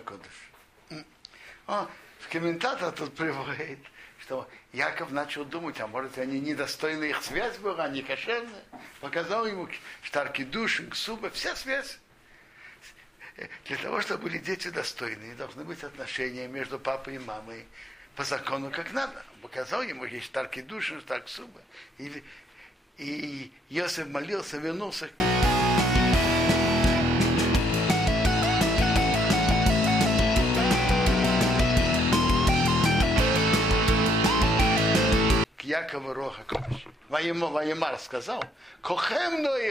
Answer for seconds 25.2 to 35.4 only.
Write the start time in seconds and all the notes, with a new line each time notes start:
Already playing: B2 F#3 B3 F#4 F#5
25.24 B1
25.43 B1 G#4 G#5, kick, open hi-hat
25.61 B1
25.78 B1 F#4 F#5, snare, open hi-hat
25.94 B1 F#3 B3, kick
25.98 B2
26.11 E1 E2 B2 E3 E4, kick, open hi-hat
26.16 E5
26.29 E1
26.47 E1 E4 E5, snare, open hi-hat
26.66 E1
26.84 E1, kick, snare
27.01 E1
27.18 E1, snare
27.35 E1 E2 B2 E3, snare
27.53 A1 A2 E3 A3, kick, crash
27.72 A1, crash
27.89 A1 F#5, snare, crash
28.07 A1 E5, kick, crash
28.25 A1 F#5, kick, crash
28.42 A1 F#5, crash
28.59 A1 E5, snare, crash
28.78 A1 A2 E3 A3, kick, crash
28.82 F#5
28.95 A1 A2 E3 F#5, kick, crash
28.99 A3
29.13 A1 E5, crash
29.30 A1 F#5, snare, crash
29.48 A1 F#5, kick, crash
29.66 A1 E5, kick, crash
29.83 A1, crash
29.88 F#5
30.01 A1, snare, crash
30.06 E5
30.18 A1 A2 E3 A3, kick, crash
30.36 B1 B2 F#3, kick, crash
30.41 B3
30.54 B1 B4 G5, crash
30.71 B1 B4 G5, snare, crash
30.89 B1 B4 G5, kick, crash
31.06 B1 G4 E5, kick, crash
31.23 B1 G4 E5, crash
31.41 B1 G4 E5, snare, crash
31.59 B1 B2 F#3 B3 E5, kick, crash
31.77 E1 E2 B2 E3, kick, crash
31.92 E1, crash
32.10 E1 C6, snare, crash
32.29 E1, kick, crash
32.47 E1 G5, kick, crash
32.63 E1, crash
32.68 C6
32.82 E1 G5, snare, crash
32.98 E1 B2 E3, kick, crash
33.02 E2 E5
33.16 A1 A2 E3 A3, kick, crash
33.20 C5
33.34 A1 A4, crash
33.53 A1, snare, crash
33.71 A1, kick, crash
33.88 A1, kick, crash
34.06 A1, crash
34.24 A1 C6, snare, crash
34.41 A1 E3 A3 A5, kick, crash
34.45 A2
34.57 A1 A2 E3 G5, kick, crash
34.61 A3
34.77 A1 E5, crash
34.95 A1 C5, snare, crash
35.12 A1 A4, kick, crash
35.30 A1 G4, kick, crash